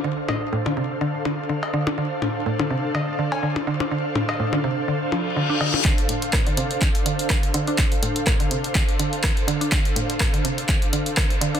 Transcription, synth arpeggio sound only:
X:1
M:4/4
L:1/16
Q:"Swing 16ths" 1/4=124
K:Dm
V:1 name="Synth arpeggio sound" clef=bass
D, z A,, z A,, D, C, z D, z D, z D, z D, D | D, z A,, z A,, D, C, z D, z D, z D, z D, D | D, z A,, z A,, D, C, z D, z F, z D, D D, z | D, z A,, z A,, D, C, z D, z D, z D, z D, D |
D, z A,, z A,, D, C, z D, z D, z D, z D, D | D, z A,, z A,, D, C, z D, z D, z D, z D, D |]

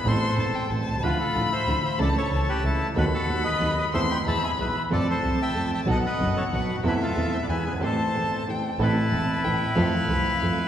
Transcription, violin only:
X:1
M:3/4
L:1/8
Q:1/4=186
K:Am
V:1 name="Violin"
c'2 a g a2 | b6 | a2 a4 | b6 |
c'2 b3 z | a6 | ^f6 | e4 ^g2 |
a4 g2 | a4 g2 | f6 |]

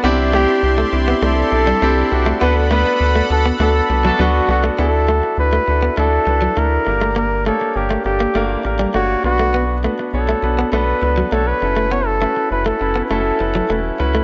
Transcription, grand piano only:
X:1
M:4/4
L:1/8
Q:1/4=101
K:Clyd
V:1 name="Grand piano"
[CDEG] [CDEG] [CDEG] [CDEG] [CDEG] [CDEA] [CDEG] [CDEF] | [B,DFA] [B,DFB] [B,DFA] [B,DFA] [B,DFA] [B,DFB] [B,DFA] [B,DFA] | [K:D] [DEFA] [DEFA] [DEFA] [DEFA] [DEFA] [DEFB] [DEFA] [_B,DG_B]- | [_B,DG_B] [B,DGc] [B,DGB] [B,DGA] [B,DGB] [B,DGB] [B,DGc] [=B,DF=B]- |
[B,DFB] [B,DFB] [B,DFc] [B,DFB] [B,DFA] [B,DFB] [B,DFc] [CEFA]- | [CEFA] [CEFB] [CEFB] [CEFB] [CEFA] [CEFB] [CEFB] [CEFB] |]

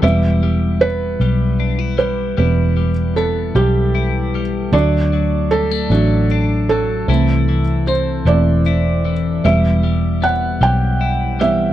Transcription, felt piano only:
X:1
M:6/8
L:1/8
Q:3/8=51
K:Em
V:1 name="Felt piano"
e2 B3 B- | B2 A G2 z | d2 A3 A- | A2 c d2 z |
e2 f g2 e |]
V:2 name="Felt piano" clef=bass
[E,G,B,]3 z3 | [E,G,B,] z4 z | [F,A,D]3 [F,A,D] z2 | [E,A,C] z2 [E,A,C] z2 |
[E,G,B,]4- [E,G,B,] [E,G,B,] |]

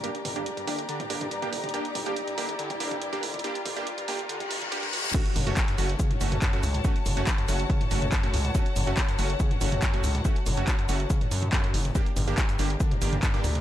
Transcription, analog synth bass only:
X:1
M:4/4
L:1/8
Q:1/4=141
K:F#phr
V:1 name="Analog synth bass" clef=bass
z G,,, z G,,, z G,,, z G,,, | z G,,, z G,,, z G,,, z G,,, | z G,,, z G,,, z G,,, z G,,, | z F,,, z F,,, z F,,, z C,, |
z F,,, z F,,, z F,,, z C,, | z F,,, z F,,, z F,,, z C,, | z F,,, z F,,, z F,, z F,,, | z G,,, z G,,, z G,,, z D,, |]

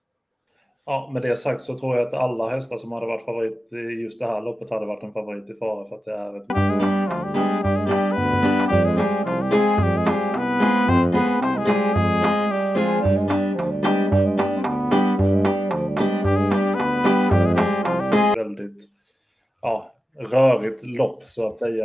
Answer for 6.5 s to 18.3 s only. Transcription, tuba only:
X:1
M:2/4
L:1/8
Q:"Swing 16ths" 1/4=112
K:none
V:1 name="Tuba" clef=bass
G,,2 D,,2 | G,,2 D,,2 | F,,2 C,,2 | F,,2 C,,2 |
F,,2 C,,2 | F,,2 z2 | G,,2 D,,2 | G,,2 D,,2 |
G,,2 D,,2 | G,,2 D,,2 | F,,2 C,,2 |]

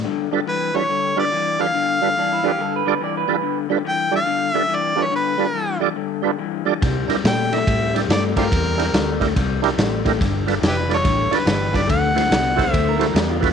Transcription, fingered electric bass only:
X:1
M:4/4
L:1/8
Q:"Swing" 1/4=142
K:Gmix
V:1 name="Fingered electric bass" clef=bass
z8 | z8 | z8 | z8 |
C, z _B,,2 A,,2 G,,2 | E,,2 D,,2 C,,2 A,,,2 | G,,,2 F,,,2 A,,, z G,,,2 | D,,2 C,,2 D,,2 E,,2 |]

